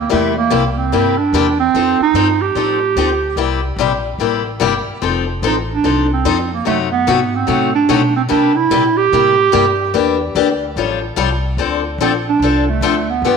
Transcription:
Already playing: clarinet A#3
0.09 upright bass E2, steel-string acoustic guitar C3 G3 A#3 E4 G4, clarinet A3
0.37 clarinet A#3
0.50 upright bass C2, steel-string acoustic guitar C3 G3 A#3 E4 G4
0.71 clarinet A#3
0.77 clarinet C4
0.92 upright bass G2, steel-string acoustic guitar C3 G3 A#3 E4 G4
1.18 clarinet D4
1.33 upright bass E2, steel-string acoustic guitar C3 G3 A#3 E4 G4
1.60 clarinet C4
1.74 upright bass F2, steel-string acoustic guitar F3 C4 D#4 A4
2.00 clarinet D#4, muted upright bass stroke
2.14 upright bass G2, steel-string acoustic guitar F3 C4 D#4 A4
2.41 clarinet G4
2.55 upright bass A2, steel-string acoustic guitar F3 C4 D#4 A4
2.96 upright bass D2, steel-string acoustic guitar F3 C4 D#4 A4
3.36 upright bass C2, steel-string acoustic guitar C3 G3 A#3 E4 G4
3.76 upright bass A#1, steel-string acoustic guitar C3 G3 A#3 E4
3.81 steel-string acoustic guitar G4
4.18 upright bass A1, steel-string acoustic guitar C3 G3 A#3 E4 G4
4.60 upright bass G1, steel-string acoustic guitar C3 G3 A#3 E4 G4
4.87 muted upright bass stroke
5.02 upright bass F1, steel-string acoustic guitar F3 C4 D#4 A4
5.42 upright bass A1, steel-string acoustic guitar F3 C4 D#4 A4
5.47 clarinet D#4
5.73 clarinet D4
5.84 upright bass C2, steel-string acoustic guitar F3 C4 D#4 A4
6.13 clarinet C4
6.25 upright bass F2, steel-string acoustic guitar F3 C4 D#4 A4
6.53 clarinet A#3
6.65 upright bass F#2, steel-string acoustic guitar C3 F#3 A3 D#4 F#4, clarinet A3
6.92 clarinet B3
7.07 upright bass G#2, steel-string acoustic guitar C3 F#3 A3 D#4 F#4
7.35 clarinet C4
7.47 upright bass A2, steel-string acoustic guitar C3 F#3 A3 D#4 F#4
7.75 clarinet D4
7.89 upright bass B2, steel-string acoustic guitar C3 F#3 A3 D#4 F#4
8.16 clarinet C4
8.29 steel-string acoustic guitar C3 G3 A#3 E4 G4, upright bass C3, clarinet D4
8.56 clarinet E4
8.70 upright bass A#2, steel-string acoustic guitar C3 G3 A#3 E4 G4
8.97 clarinet G4
9.12 upright bass A2, steel-string acoustic guitar C3 G3 A#3 E4 G4
9.52 upright bass G2, steel-string acoustic guitar C3 G3 A#3 E4 G4
9.94 upright bass E2, steel-string acoustic guitar E3 A#3 D4 G4
10.35 upright bass D2, steel-string acoustic guitar E3 A#3 D4 G4
10.76 upright bass A1, steel-string acoustic guitar F3 G3 C#4 F4 A4
11.16 upright bass C2, steel-string acoustic guitar F3 G3 C#4 F4 A4
11.57 upright bass D2, steel-string acoustic guitar D3 F3 C4 D4 A4
11.98 upright bass A#1, steel-string acoustic guitar D3 F3 C4 D4 A4, clarinet C4
12.29 clarinet D4
12.39 upright bass C2, steel-string acoustic guitar D3 F3 D4
12.43 steel-string acoustic guitar C4 A4
12.70 clarinet A3
12.81 upright bass D2, steel-string acoustic guitar D3 F3 C4 D4 A4
13.10 clarinet B3
13.22 upright bass G2, steel-string acoustic guitar D3 F3 B3 D4
13.26 steel-string acoustic guitar G4

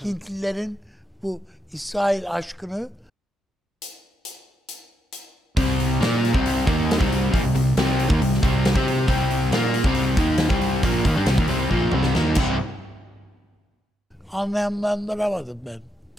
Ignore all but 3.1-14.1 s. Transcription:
3.82 closed hi-hat
4.25 closed hi-hat
4.68 closed hi-hat
5.12 closed hi-hat
5.56 fingered electric bass C2, overdriven electric guitar C3 G3 C4, kick, open hi-hat
5.80 open hi-hat
6.01 fingered electric bass A#2, overdriven electric guitar A#3 F4 A#4, snare, open hi-hat
6.25 open hi-hat
6.33 fingered electric bass C2, overdriven electric guitar C3 G3 C4, kick
6.46 open hi-hat
6.66 fingered electric bass D#2, overdriven electric guitar D#3 A#3 D#4, kick, open hi-hat
6.91 snare, open hi-hat
6.98 fingered electric bass C2, overdriven electric guitar C3 G3 C4, kick
7.02 snare
7.12 open hi-hat
7.31 fingered electric bass A#1, overdriven electric guitar A#2 F3, kick, open hi-hat
7.43 fingered electric bass C2, overdriven electric guitar C3 G3
7.55 fingered electric bass C2, overdriven electric guitar C3 G3, open hi-hat
7.77 fingered electric bass C2, overdriven electric guitar C3 G3 C4, snare, open hi-hat
7.99 open hi-hat
8.09 fingered electric bass D#2, overdriven electric guitar D#3 A#3, kick
8.20 fingered electric bass C2, overdriven electric guitar C3 G3, open hi-hat
8.34 snare
8.42 fingered electric bass C2, overdriven electric guitar C3 G3 C4, kick, open hi-hat
8.65 snare, open hi-hat
8.76 fingered electric bass C3, overdriven electric guitar C4 G4 C5, kick
8.88 open hi-hat
9.08 fingered electric bass C2, overdriven electric guitar C3 G3 C4, kick, open hi-hat
9.31 open hi-hat
9.51 fingered electric bass A#2, overdriven electric guitar A#3 F4 A#4, snare, open hi-hat
9.74 open hi-hat
9.84 fingered electric bass C2, overdriven electric guitar C3 G3 C4, kick
9.95 open hi-hat
10.17 fingered electric bass D#2, overdriven electric guitar D#3 A#3 D#4, kick, open hi-hat
10.38 snare, open hi-hat
10.49 fingered electric bass C2, overdriven electric guitar C3 G3 C4, kick, snare
10.61 open hi-hat
10.83 fingered electric bass A#1, overdriven electric guitar A#2 F3 A#3, kick, open hi-hat
11.05 fingered electric bass D#2, overdriven electric guitar D#3 A#3, kick, open hi-hat
11.16 fingered electric bass G2, overdriven electric guitar G3 D4
11.26 fingered electric bass C2, overdriven electric guitar C3 G3, snare, open hi-hat
11.38 fingered electric bass D#2, overdriven electric guitar D#3 A#3, kick
11.48 fingered electric bass C2, overdriven electric guitar C3 G3 C4, open hi-hat
11.70 fingered electric bass A#1, overdriven electric guitar A#2 F3 A#3, kick
11.91 fingered electric bass C2, overdriven electric guitar C3 G3 C4, mid tom
12.03 snare
12.15 fingered electric bass D#2, overdriven electric guitar D#3 A#3 D#4, snare
12.35 fingered electric bass C2, overdriven electric guitar C3 E3 G3 C4, kick, crash
12.40 overdriven electric guitar E4

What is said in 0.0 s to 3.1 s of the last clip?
Hintlilerin bu İsrail aşkını